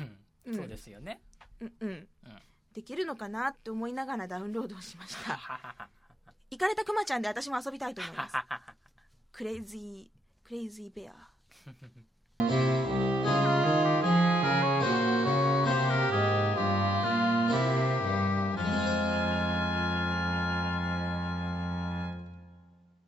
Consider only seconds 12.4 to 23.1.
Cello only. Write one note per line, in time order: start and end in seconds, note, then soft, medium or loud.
12.51 12.88 C3 medium
12.88 13.28 C2 medium
13.27 13.66 C#3 medium
13.65 14.03 D#3 medium
14.03 14.44 F3 medium
14.43 14.86 C#3 medium
14.84 15.27 A#2 medium
15.25 15.70 C#3 medium
15.69 16.12 C3 medium
16.12 16.57 G#2 medium
16.57 17.03 G2 medium
17.05 17.55 A#2 medium
17.53 18.03 C3 medium
18.04 18.56 G2 medium
18.57 22.04 F2 medium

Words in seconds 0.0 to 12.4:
ううんん。そうですよね。うん、うん。うん。できるのかなって思いながらダウンロードをしましはた。行かれたクマちゃんで私も遊びたいと思います。クレイジー、クレイジーベア。